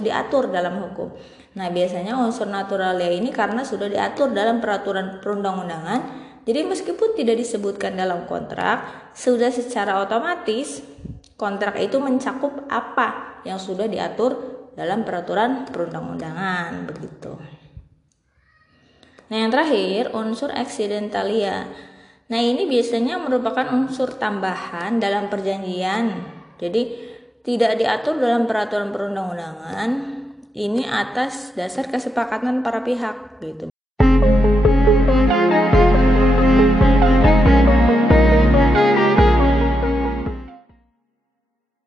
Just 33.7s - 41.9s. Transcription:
34.00 F1 F3 G#3 C4 G#4 C5
34.22 G#3 C5
34.43 G1 G#4
34.65 F1 C#4 G#4
34.87 G#4
35.08 G1 C4 C5
35.30 F4 F5
35.51 D#4 G#5
35.72 F1 F4 G#4
35.94 C4 C5
36.16 G#4
36.38 C4 G#4
36.59 G#4
36.81 F1 C#4 C5
37.02 C4 F5
37.24 F1 D#4 G#5
37.45 A#1 C#3 A#3 C#4 F4 A#4
37.67 A#3 C#5
37.89 A#4
38.10 A#1 D#4 A#4
38.32 A#4
38.54 G#1 C#4 C#5
38.65 A#1
38.75 G#4 F5
38.96 G4 A#5
39.18 A#1 G#4 A#4
39.39 C#4 C#5
39.61 A#4
39.83 C#4 A#4
40.05 A#4
40.26 A#1 C4 G#4
40.48 F5
40.69 A#1 A#3 A#5

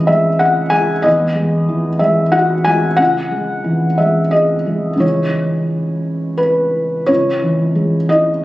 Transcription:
Already playing: C#2 E3 G#3 D#5
0.07 G#3 E5
0.39 G#4 F#5
0.70 G#3 G#5
1.02 E2 D#5
1.35 G#3
1.69 E3
1.99 G#3 E5
2.32 F#4 F#5
2.64 G#3 G#5
2.97 C#2 F#5
3.31 G#3
3.64 E3
3.98 G#3 E5
4.31 G#4 D#5
4.66 G#3
4.96 C#2 E3 G#3 D#4
5.00 C#5
6.38 B4
7.06 C#2 C#5
7.42 E3
7.75 G#3
8.09 E4 D#5

